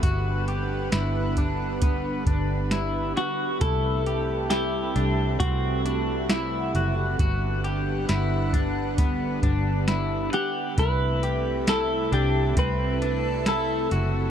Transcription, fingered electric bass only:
\new Staff \with { instrumentName = "Fingered electric bass" } { \clef bass \time 4/4 \key c \lydian \tempo 4 = 67 g,,4 g,,4. g,,4 r8 | c,4. c,8 c,4. fis,,8 | g,,4 g,,4. g,,4 r8 | c,4. c,8 c,4. fis,,8 | }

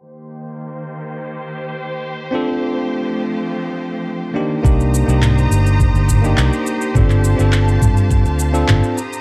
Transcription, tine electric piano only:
\new Staff \with { instrumentName = "Tine electric piano" } { \time 4/4 \key c \dorian \tempo 4 = 104 r1 | <c' d' f' a'>2.~ <c' d' f' a'>8 <bes d' ees' g'>8 | <bes d' ees' g'>8. <bes d' ees' g'>2 <bes d' ees' g'>4~ <bes d' ees' g'>16 | <c' d' f' a'>8. <c' d' f' a'>2 <c' d' f' a'>8. r8 | }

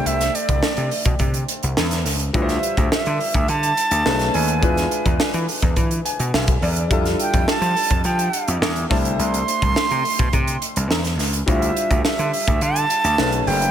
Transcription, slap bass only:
\new Staff \with { instrumentName = "Slap bass" } { \clef bass \time 4/4 \key c \major \tempo 4 = 105 c,8 r16 c,16 r16 c16 r16 b,16 c8 r16 c,16 e,8 des,8 | d,8 r16 d,16 r16 d16 r16 d,16 d8 r16 d,16 b,,8 dis,8 | e,8 r16 e,16 r16 e16 r16 e,16 e8 r16 b,16 b,,8 e,8 | f,8 r16 f,16 r16 f16 r16 f,16 f8 r16 f,16 e,8 c,8 |
c,8 r16 c,16 r16 c16 r16 b,16 c8 r16 c,16 e,8 des,8 | d,8 r16 d,16 r16 d16 r16 d,16 d8 r16 d,16 b,,8 fis,,8 | }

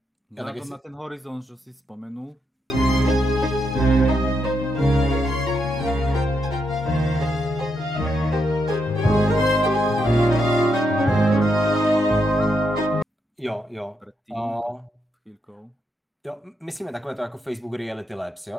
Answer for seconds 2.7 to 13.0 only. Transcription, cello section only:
\new Staff \with { instrumentName = "Cello section" } { \clef bass \time 3/4 \key aes \major \tempo 4 = 173 c4 r2 | c4 r2 | des4 r2 | des4 r2 |
ees4 r2 | ees4 r2 | aes,4 r2 | bes,4 r2 |
aes,4 r2 | aes,4 r2 | }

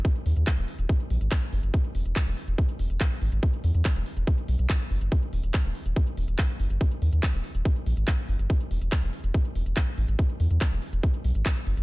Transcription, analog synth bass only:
\new Staff \with { instrumentName = "Analog synth bass" } { \clef bass \time 4/4 \key fes \lydian \tempo 4 = 142 r8 ees,16 ees,16 r16 ees,,16 r16 ees,,16 r8 bes,,16 aes,,16 r8 ges,,16 ges,,16 | r8 e,,16 e,,16 r16 e,,16 r16 e,,16 r8 e,,16 e,,16 r8 aes,,16 aes,,16 | r8 e,16 e,16 r16 e,,16 r16 e,,16 r8 b,,16 b,,16 r8 ges,,16 ges,,16 | r8 ees,,16 ees,,16 r16 ees,,16 r16 ees,,16 r8 ees,,16 ees,,16 r8 ges,,16 ges,,16 |
r8 ees,16 ees,16 r16 ees,,16 r16 ees,,16 r8 bes,,16 aes,,16 r8 ges,,16 ges,,16 | r8 e,,16 e,,16 r16 e,,16 r16 e,,16 r8 e,,16 e,,16 r8 aes,,16 aes,,16 | r8 e,16 e,16 r16 e,,16 r16 e,,16 r8 b,,16 aes,,16 r8 ges,,16 ges,,16 | }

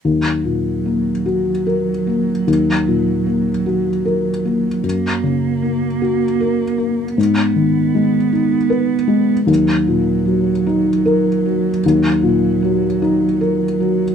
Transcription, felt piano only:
\new Staff \with { instrumentName = "Felt piano" } { \time 6/8 \key ees \minor \tempo 4. = 51 ees,8 bes,8 bes8 ges'8 bes'8 bes8 | ees,8 bes,8 bes8 ges'8 bes'8 bes8 | ges,8 des8 bes8 ges'8 bes'8 bes8 | aes,8 ees8 aes8 ees'8 ces''8 aes8 |
ees,8 bes,8 ges8 ees'8 bes'8 ges8 | ees,8 bes,8 ges8 ees'8 bes'8 ges8 | }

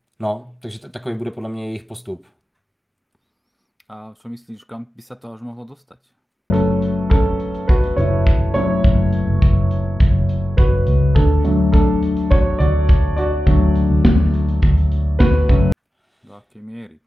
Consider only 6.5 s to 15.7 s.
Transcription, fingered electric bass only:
\new Staff \with { instrumentName = "Fingered electric bass" } { \clef bass \time 4/4 \key d \major \tempo 4 = 104 fis,,2~ fis,,8 fis,,4. | fis,,8. fis,,16 fis,,4 fis,,4 fis,,8 cis,8 | d,2~ d,8 d,4. | d,8. d,16 d,4 d,4 d,8 fis,,8 | }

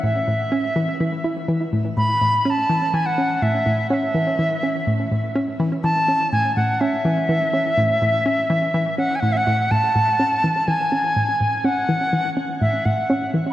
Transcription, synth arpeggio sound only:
\new Staff \with { instrumentName = "Synth arpeggio sound" } { \clef bass \time 4/4 \key a \major \tempo 4 = 124 a,8 a,8 cis'8 e8 e8 e'8 e8 a,8 | a,8 a,8 cis'8 e8 e8 cis'8 a,8 a,8 | cis'8 e8 e8 cis'8 a,8 a,8 cis'8 e8 | e8 cis'8 a,8 a,8 cis'8 e8 e8 cis'8 |
a,8 a,8 cis'8 e8 e8 cis'8 a,8 a,8 | a,8 a,8 cis'8 e8 e8 cis'8 a,8 a,8 | cis'8 e8 e8 cis'8 a,8 a,8 cis'8 e8 | }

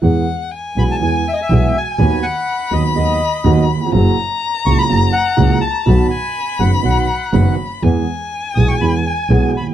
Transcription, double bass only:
\new Staff \with { instrumentName = "Double bass" } { \clef bass \time 4/4 \key e \major \tempo 4 = 123 e,8 r4 b,,8 e,8 r8 b,,8 r8 | dis,8 r4 dis,8 dis,8 r8 dis,8 r8 | fis,,8 r4 cis,8 fis,,8 r8 cis,8 r8 | b,,8 r4 fis,,8 b,,8 r8 fis,,8 r8 |
e,8 r4 b,,8 e,8 r8 b,,8 r8 | }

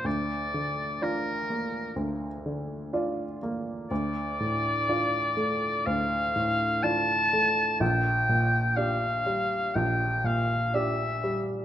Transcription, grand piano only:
\new Staff \with { instrumentName = "Grand piano" } { \time 4/4 \key c \dorian \tempo 4 = 62 d,8 d8 <d' f'>8 bes8 d,8 d8 <d' f'>8 bes8 | \key d \minor d,8 a,8 <d' f'>8 a8 d,8 a,8 <d' f'>8 a8 | bes,,8 bes,8 <d' g'>8 g8 bes,,8 bes,8 <d' g'>8 g8 | }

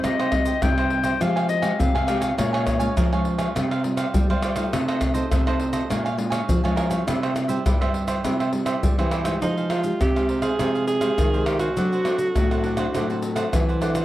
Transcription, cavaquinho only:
\new Staff \with { instrumentName = "Cavaquinho" } { \time 4/4 \key f \minor \tempo 4 = 102 <ees' g' c'' ees''>16 <g' c'' ees''>16 r16 <g' c'' ees''>16 <ees' g' c'' ees''>16 <g' c'' ees''>8 <g' c'' ees''>16 <g' aes' f'' aes''>16 <g' f'' aes''>16 r16 <g' f'' aes''>8 <g' f'' aes''>16 <g' aes' f'' aes''>16 <g' f'' aes''>16 | <bes' des'' f'' aes''>16 <des'' f'' aes''>16 r16 <des'' f'' aes''>16 <bes' des'' f'' aes''>16 <des'' f'' aes''>8 <des'' f'' aes''>16 <f' g' c'' f''>16 <g' c'' f''>16 r16 <g' c'' f''>8 <g' c'' f''>16 <f' g' c'' f''>16 <g' c'' f''>16 | <f' a' c'' ees''>16 <a' c'' ees''>16 r16 <a' c'' ees''>16 <f' a' c'' ees''>16 <a' c'' ees''>8 <a' c'' ees''>16 <bes' des'' f'' aes''>16 <des'' f'' aes''>16 r16 <des'' f'' aes''>8 <des'' f'' aes''>16 <bes' des'' f'' aes''>16 <des'' f'' aes''>16 | <e' g' c'' e''>16 <g' c'' e''>16 r16 <g' c'' e''>16 <e' g' c'' e''>16 <g' c'' e''>8 <g' c'' e''>16 <e' g' c'' e''>16 <g' c'' e''>16 r16 <g' c'' e''>8 <g' c'' e''>16 <e' g' c'' e''>16 <g' c'' e''>16 |
<ees' aes' c'' f''>16 <aes' c'' f''>16 <ees' aes' c'' f''>16 r8 <aes' c'' f''>16 <ees' aes' c'' f''>16 <aes' c'' f''>16 <ees' aes' c'' f''>16 <aes' c'' f''>16 r16 <aes' c'' f''>8 <aes' c'' f''>16 <ees' aes' c'' f''>16 <aes' c'' f''>16 | <d' c'' d'' fis''>16 <c'' d'' fis''>16 <d' c'' d'' fis''>16 r8 <c'' d'' fis''>16 <d' c'' d'' fis''>16 <c'' d'' fis''>16 <d' c'' d'' fis''>16 <c'' d'' fis''>16 r16 <c'' d'' fis''>8 <c'' d'' fis''>16 <d' c'' d'' fis''>16 <c'' d'' fis''>16 | }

